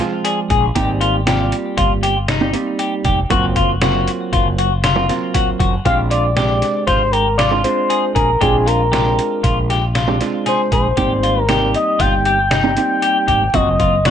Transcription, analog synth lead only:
5.86 5.97 F5 loud
6.11 6.35 D5 medium
6.36 6.84 D5 medium
6.87 7.13 C5 medium
7.12 7.37 A#4 medium
7.38 7.50 D5 medium
7.64 8.12 C5 medium
8.15 8.43 A#4 medium
8.41 8.68 G#4 medium
8.67 9.70 A#4 medium
10.48 10.71 C5 medium
10.73 11.42 C5 medium
11.42 11.71 A#4 medium
11.75 12.02 D#5 medium
12.00 12.25 G5 loud
12.26 12.50 G5 loud
12.51 13.56 G5 loud
13.54 14.07 D#5 medium
14.06 14.10 D5 medium

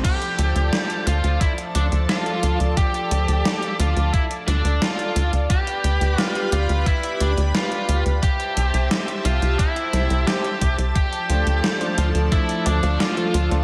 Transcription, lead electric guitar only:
0.05 1.07 G4 loud
1.07 1.41 F4 medium
1.41 1.50 E4 medium
1.75 1.85 D4 medium
2.10 2.57 F4 medium
2.77 3.76 G4 loud
3.80 4.13 F4 medium
4.14 4.23 E4 medium
4.48 4.83 D4 medium
4.82 5.30 F4 medium
5.51 6.20 G4 loud
6.20 6.49 F4 loud
6.53 6.87 F4 medium
6.87 7.18 E4 medium
7.21 7.30 D4 medium
7.55 8.02 F4 medium
8.23 8.87 G4 medium
9.25 9.57 F4 medium
9.59 10.27 E4 medium
10.27 10.75 G4 medium
10.96 12.01 G4 medium
11.98 12.07 F4 medium
12.32 12.66 E4 medium
12.66 12.98 D4 medium
13.00 13.48 F4 medium

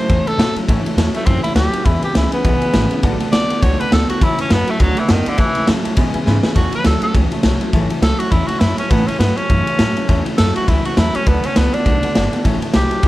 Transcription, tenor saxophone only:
0.00 0.29 C5 loud
0.27 0.55 A4 loud
1.15 1.27 A3 loud
1.26 1.42 C4 loud
1.43 1.55 E4 loud
1.55 1.87 G4 loud
1.85 2.02 E4 loud
2.04 2.15 G4 loud
2.17 2.33 E4 loud
2.33 3.18 B3 loud
3.32 3.64 D5 loud
3.62 3.81 C#5 loud
3.80 3.91 B4 loud
3.92 4.08 A4 loud
4.09 4.25 F#4 loud
4.23 4.39 E4 loud
4.41 4.54 C#4 loud
4.52 4.72 B3 loud
4.70 4.82 A3 loud
4.81 5.00 F#3 loud
4.99 5.12 E3 loud
5.11 5.30 D#3 loud
5.28 5.40 D3 loud
5.38 5.67 E3 loud
6.56 6.72 F#4 medium
6.75 6.85 B4 loud
6.86 7.02 A4 medium
7.03 7.14 A4 loud
8.03 8.20 A4 loud
8.19 8.33 F#4 medium
8.32 8.48 E4 medium
8.47 8.61 F#4 medium
8.59 8.77 E4 medium
8.78 8.92 C#4 medium
8.90 9.09 B3 loud
9.07 9.18 C#4 medium
9.19 9.38 B3 loud
9.37 10.23 C#4 loud
10.37 10.54 A4 loud
10.56 10.70 F#4 loud
10.68 10.85 E4 medium
10.85 11.00 F#4 loud
10.98 11.17 E4 loud
11.15 11.29 C#4 loud
11.27 11.47 B3 medium
11.46 11.59 C#4 loud
11.57 11.75 B3 loud
11.74 12.43 D4 loud
12.74 13.07 G4 loud

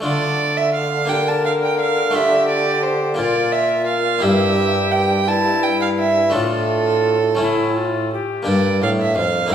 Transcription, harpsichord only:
0.01 1.05 A3 soft
0.01 1.06 D4 soft
0.01 1.07 F4 soft
0.05 3.15 D3 soft
1.05 2.09 A#3 soft
1.05 2.10 D4 soft
1.05 2.11 G4 soft
2.11 3.13 A3 soft
2.11 3.14 D4 soft
2.11 3.15 F4 soft
3.14 4.17 A#3 soft
3.14 4.18 F4 soft
3.19 4.19 A#2 soft
4.19 6.28 A#3 soft
4.19 6.29 E4 soft
4.19 6.29 G4 soft
4.23 6.30 G2 soft
6.30 7.34 A3 soft
6.30 7.36 D4 soft
6.30 7.37 F4 soft
6.34 7.37 A2 soft
7.35 8.41 A3 soft
7.35 8.42 C#4 soft
7.35 8.43 E4 soft
7.40 8.11 A2 soft
8.43 9.45 A#3 soft
8.43 9.48 D4 soft
8.43 9.49 G4 soft
8.47 8.79 G2 soft
8.82 9.14 A2 soft
9.16 9.48 F2 soft
9.47 9.55 G2 soft
9.47 9.55 A#3 soft
9.47 9.55 E4 soft
9.47 9.55 A#4 soft

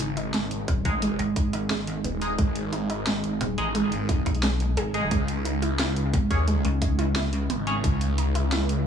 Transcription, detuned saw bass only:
0.00 0.50 G#1 loud
0.51 0.67 G#1 medium
0.85 1.18 A1 loud
2.04 2.37 D#1 loud
2.39 3.22 G#1 loud
3.24 3.39 G#1 medium
3.58 3.91 A1 medium
3.92 4.25 G#1 loud
5.11 5.95 C#2 loud
5.96 6.12 C#2 medium
6.31 6.63 D#2 medium
7.50 7.83 G#1 loud
7.84 8.68 C#2 loud
8.69 8.85 C#2 medium

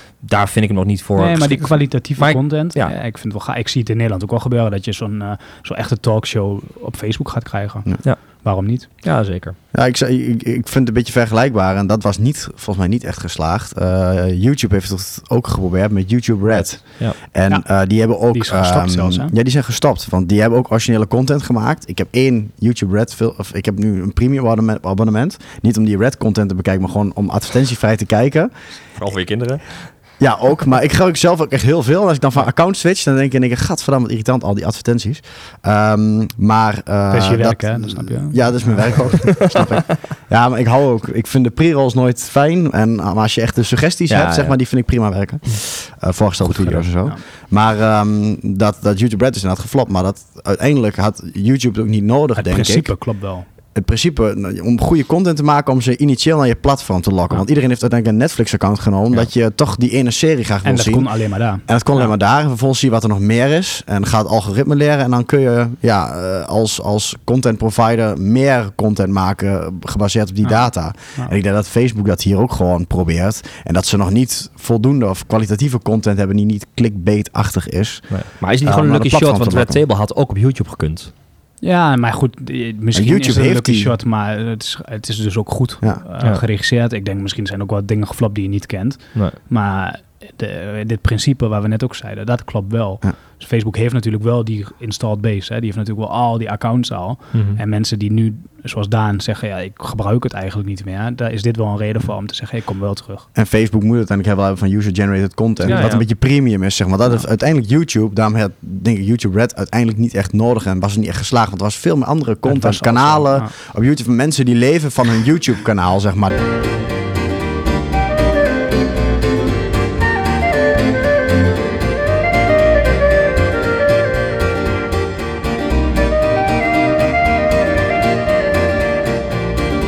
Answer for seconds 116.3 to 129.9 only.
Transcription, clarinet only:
116.38 116.63 A#4 medium
117.93 118.06 G5 loud
118.09 118.32 D#5 medium
118.35 118.48 D5 medium
118.46 118.71 C5 medium
120.01 120.18 A#5 loud
120.16 120.41 G5 medium
120.42 120.54 F5 loud
120.53 120.78 D5 medium
120.93 121.06 C5 medium
121.05 121.20 D5 loud
121.19 121.50 C5 loud
121.81 121.99 C5 medium
121.97 122.09 D5 medium
122.08 122.22 D#5 loud
122.23 122.32 F5 loud
122.33 122.47 F5 loud
122.49 122.73 D#5 loud
122.75 122.80 D5 medium
122.85 122.92 C5 medium
123.01 123.29 D5 loud
123.27 123.52 C5 medium
123.53 123.63 A#4 medium
123.64 123.77 A#4 loud
123.79 124.07 D5 loud
124.05 124.33 C5 medium
124.31 125.08 A#4 medium
125.97 126.03 D5 medium
126.11 126.35 D#5 medium
126.36 126.62 G5 loud
126.61 126.88 F5 loud
126.87 126.98 D#5 medium
126.98 127.05 D#5 medium
127.13 127.40 F5 loud
127.38 127.64 D#5 medium
127.63 127.74 D5 medium
127.75 127.92 D5 loud
127.90 128.15 F5 loud
128.15 128.25 D#5 medium
128.26 128.42 D#5 loud
128.40 129.19 D5 medium

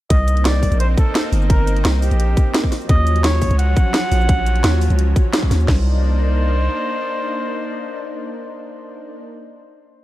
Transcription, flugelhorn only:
0.10 0.46 D#5 loud
0.45 0.79 D5 loud
0.80 0.88 C5 loud
0.97 1.30 A4 loud
1.50 1.82 A#4 loud
2.02 2.68 G4 loud
2.89 3.25 D#5 loud
3.24 3.58 C#5 loud
3.59 5.29 F#5 loud
5.68 9.23 C5 loud

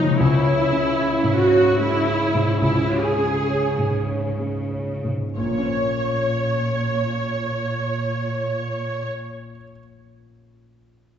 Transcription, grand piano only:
0.00 0.24 F3 soft
0.00 0.23 A#3 soft
0.00 0.23 C#4 soft
0.00 0.24 C#5 soft
0.20 2.57 C#2 medium
0.46 0.87 C#5 soft
0.72 1.14 C#4 soft
0.98 1.41 C#5 soft
1.24 1.67 G#2 soft
1.52 1.95 C#5 soft
1.79 2.23 G#3 soft
2.07 2.50 C#5 soft
2.35 2.78 G#2 soft
2.62 5.33 C#2 soft
2.89 3.35 C#5 soft
3.18 3.65 C#4 soft
3.48 3.96 C#5 soft
3.78 4.27 G#2 soft
4.08 4.58 C#5 soft
4.40 4.91 G#3 soft
4.71 5.24 C#5 soft
5.04 5.37 G#2 soft
5.37 9.50 A#1 soft
5.44 9.56 A#2 soft
5.51 9.64 A#3 soft
5.58 9.70 C#4 soft
5.65 9.77 C#5 soft

